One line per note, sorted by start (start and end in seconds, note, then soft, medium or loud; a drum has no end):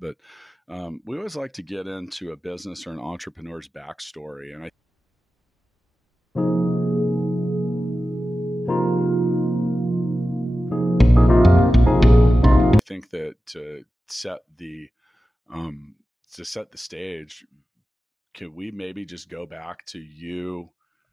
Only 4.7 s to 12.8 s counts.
6.35 8.64 C3 medium
6.35 8.64 F3 medium
6.35 8.65 A#3 soft
6.35 8.65 D#4 soft
6.35 8.65 G#4 medium
8.67 10.66 C3 medium
8.67 10.67 F3 medium
8.67 10.67 A#3 medium
8.67 10.67 D#4 medium
8.67 10.68 F4 medium
10.70 11.00 C3 soft
10.70 11.00 F3 soft
10.70 11.00 A#3 soft
10.70 11.00 D#4 soft
10.70 11.00 G#4 soft
11.00 11.41 A#1 medium
11.15 11.24 C3 medium
11.15 11.25 F3 medium
11.15 11.25 A#3 medium
11.15 11.25 D#4 medium
11.15 11.25 G#4 medium
11.28 11.68 C3 medium
11.28 11.68 F3 medium
11.28 11.68 A#3 medium
11.28 11.68 D#4 medium
11.28 11.69 F4 medium
11.45 11.57 F2 medium
11.58 muted fretless electric bass stroke soft
11.74 11.86 A#1 medium
11.85 12.25 C3 medium
11.85 12.25 F3 medium
11.85 12.25 A#3 medium
11.85 12.26 D#4 medium
11.85 12.26 G#4 medium
11.85 muted fretless electric bass stroke soft
12.02 12.41 A#1 medium
12.43 12.58 A#1 medium
12.43 12.72 C3 medium
12.43 12.72 F3 medium
12.43 12.73 A#3 medium
12.43 12.73 D#4 medium
12.43 12.73 F4 medium
12.60 muted fretless electric bass stroke soft
12.73 12.79 A#2 medium